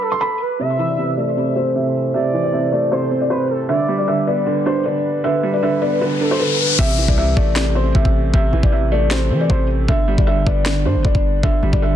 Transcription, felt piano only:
0.12 C6
0.21 B5
0.60 E5
0.89 D5
0.98 E5
1.17 D5
1.56 C5
1.76 E5
2.14 E5
2.44 D5
2.53 E5
2.72 D5
2.92 C5
3.21 D5
3.30 C5
3.69 E5
3.98 D5
4.08 E5
4.27 D5
4.66 C5
4.85 D5
5.24 E5
5.54 D5
5.63 E5
5.82 D5
6.01 B4
6.31 C5
6.40 B4
6.79 E5
7.08 D5
7.18 E5
7.37 D5
7.75 C5
7.95 E5
8.34 E5
8.63 D5
8.72 E5
8.92 D5
9.11 C5
9.41 D5
9.50 C5
9.88 E5
10.18 D5
10.27 E5
10.47 D5
10.86 C5
11.05 D5
11.43 E5
11.73 D5
11.83 E5

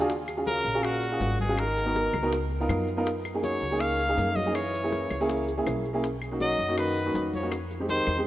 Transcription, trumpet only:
0.47 A#4
0.85 F#4
1.41 G#4
1.59 A#4
3.44 C#5
3.80 F5
4.36 D#5
4.55 C#5
6.41 D#5
6.79 B4
7.35 C#5
7.90 C5

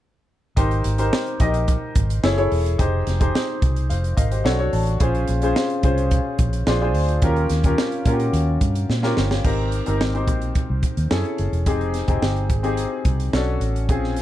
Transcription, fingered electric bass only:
0.57 G#1
0.85 G#1
1.40 A#1
1.96 G#1
2.23 F#1
2.52 E1
2.79 F1
3.07 F1
3.62 C2
3.91 F1
4.17 G#1
4.45 B1
4.73 A1
5.00 A#1
5.29 A#1
5.84 C2
6.39 A#1
6.67 A#1
6.95 D2
7.23 D#2
7.50 D#2
8.06 A#2
8.33 D#2
8.61 G2
8.89 A#2
9.17 G1
9.45 G#1
9.88 G1
10.01 G#1
10.28 A#1
10.70 C2
10.97 D#2
11.11 F#2
11.39 F#1
11.52 E1
11.66 F1
12.08 F1
12.22 G1
12.50 G#1
13.06 C2
13.33 B1
13.60 A1
13.89 A#1

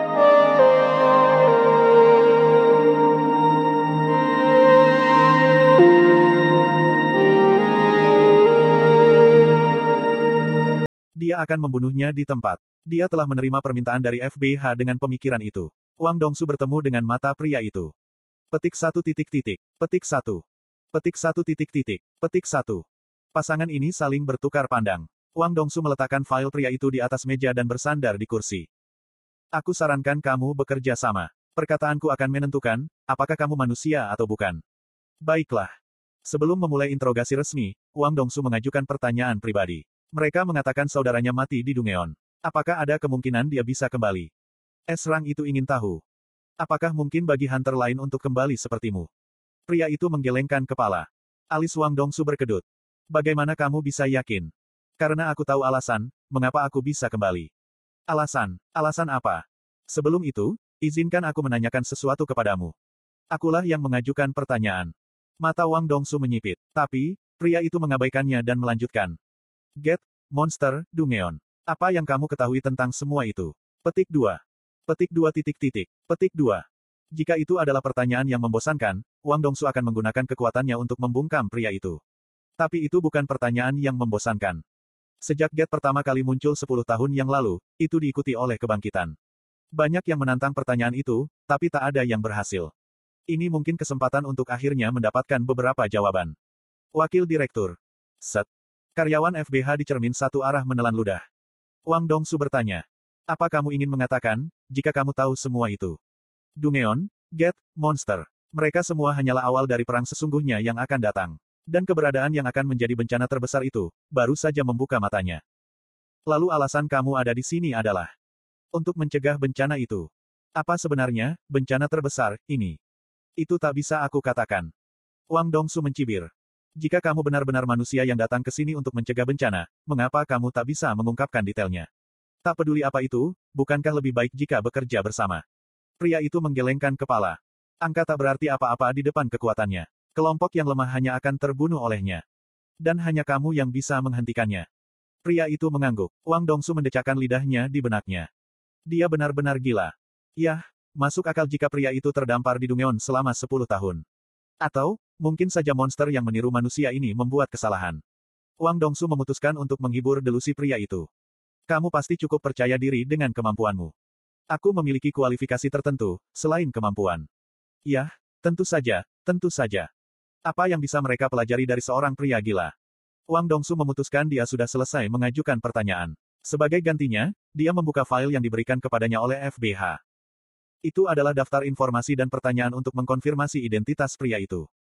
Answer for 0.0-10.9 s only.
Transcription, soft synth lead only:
0.15 D5
0.59 C5
1.47 A#4
4.05 C5
5.78 F4
7.12 G4
7.58 G#4
8.45 A#4

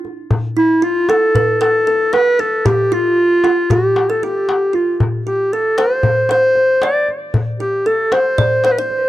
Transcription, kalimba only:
0.57 E4
0.82 F4
1.10 A4
1.36 B4
1.61 A4
1.87 A4
2.13 B4
2.39 A4
2.66 G4
2.92 F4
3.44 F4
3.71 G4
4.10 A4
4.23 G4
4.73 F4
5.27 G4
5.53 A4
5.78 C5
6.31 C5
6.83 D5
7.60 G4
7.86 A4
8.12 C5
8.38 D5
8.65 C5
8.78 C5

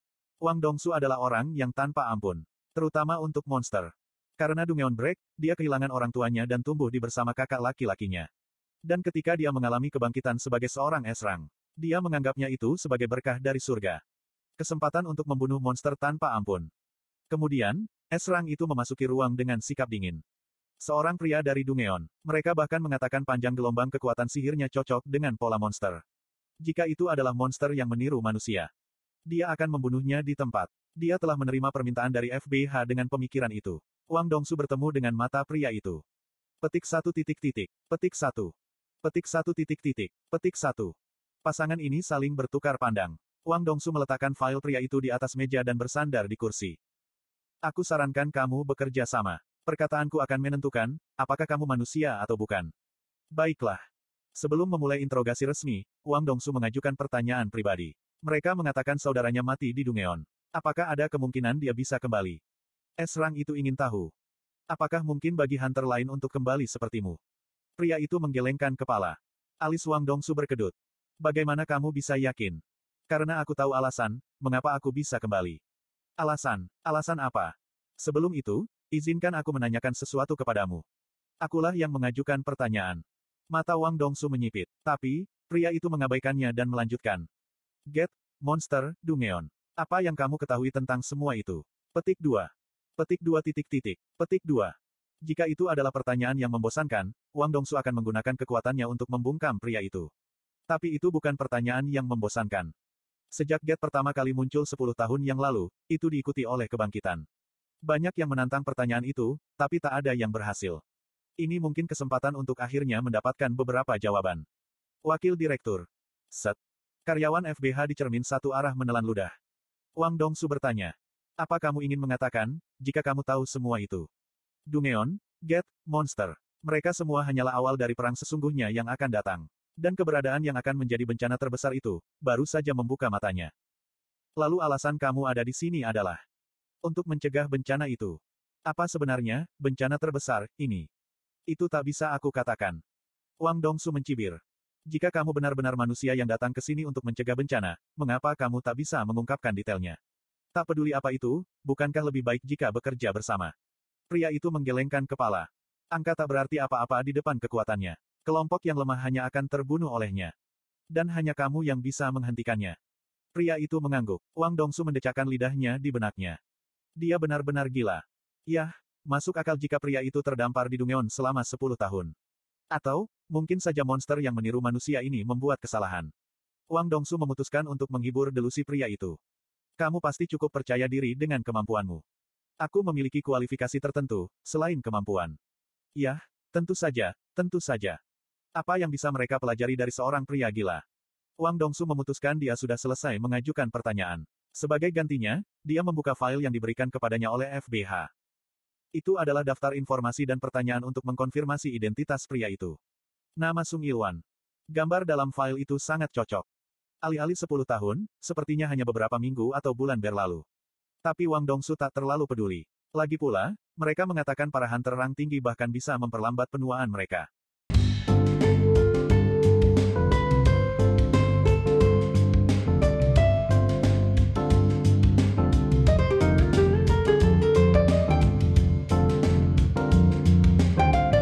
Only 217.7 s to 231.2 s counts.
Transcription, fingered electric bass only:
217.74 G1
218.09 G1
218.44 G1
218.96 muted fingered electric bass stroke
219.10 G2
219.45 G2
219.97 F1
220.31 C2
220.46 G1
220.79 G1
221.13 G1
221.66 muted fingered electric bass stroke
221.81 G2
222.14 G2
222.66 F1
223.00 C2
223.16 G1
223.49 G1
223.83 G1
224.36 muted fingered electric bass stroke
224.52 G2
224.85 G2
225.37 F1
225.53 muted fingered electric bass stroke
225.71 C2
225.87 F1
226.21 F1
226.55 F1
227.09 muted fingered electric bass stroke
227.22 F2
227.56 F2
228.09 D#2
228.23 G1
228.42 F1
228.57 F1
228.90 F1
229.25 F1
229.92 F2
230.25 F2
230.78 D#2
231.12 A1

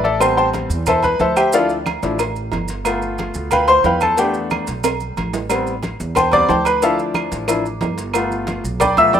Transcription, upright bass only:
Already playing: A1
0.69 E2
1.20 D2
2.03 A1
2.53 G1
3.35 D2
3.84 E2
4.68 B1
5.17 A1
6.00 E2
6.49 D2
7.32 A1
7.82 G1
8.64 B1
9.13 E2

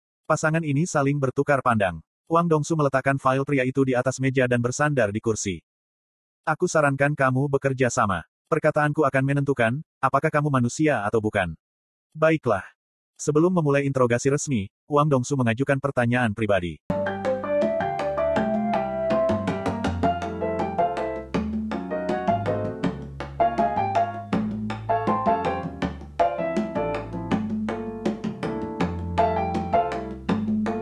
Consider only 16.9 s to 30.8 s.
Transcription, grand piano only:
17.06 G4 G5 G6
17.43 D4 D5 D6
17.80 G4 G5 G6
18.17 D4 D5 D6
18.36 G4 G5 G6
18.73 G3 G4 G5
19.10 C4 C5 C6
19.47 G3 G4 G5
19.66 A#3 A#4 A#5
20.04 F4 F5 F6
20.22 G3 A3 E4
20.41 E4 A4 C5 E5
20.60 G4 G5
20.78 F4 A4 C5 F5
20.97 E4 A4 C5 E5
21.71 F#3 C#4 F4
21.91 D#4 F#4 A#4 D#5
22.10 F#4 C#5 D#5 F#5
22.28 F4 F5
22.46 A3 C4 D#4 F#4 A4 C5 D#5
23.39 A#3 D#4 F4 A#4 C#5 F5
23.59 G#4 D#5 F5 G#5
23.77 G4 G5
23.96 F4 A#4 C#5 F5
24.89 A4 C#5 F5 A5
25.08 C5 G5 A5 C6
25.26 G3 C#4 F4 A4 C#5 F5 A5
25.45 G4 C5 C#5 G5
26.20 F4 C5 D5 F5
26.38 F3 C4 E4 E5
26.76 D4 F4 A4 D5
27.12 F3 C4 E4
27.68 A3 A#3 F4
28.43 A3 A#3 D4 E4
29.17 G3 A3 E4 A4 E5 F5 A5
29.36 G4 G5
29.73 F4 A4 C5 F5
29.92 G3 A3 E4
30.66 A3 A#3 F4

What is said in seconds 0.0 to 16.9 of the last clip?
Pasangan ini saling bertukar pandang. Wang Dongsu meletakkan file pria itu di atas meja dan bersandar di kursi. Aku sarankan kamu bekerja sama. Perkataanku akan menentukan, apakah kamu manusia atau bukan. Baiklah. Sebelum memulai interogasi resmi, Wang Dongsu mengajukan pertanyaan pribadi.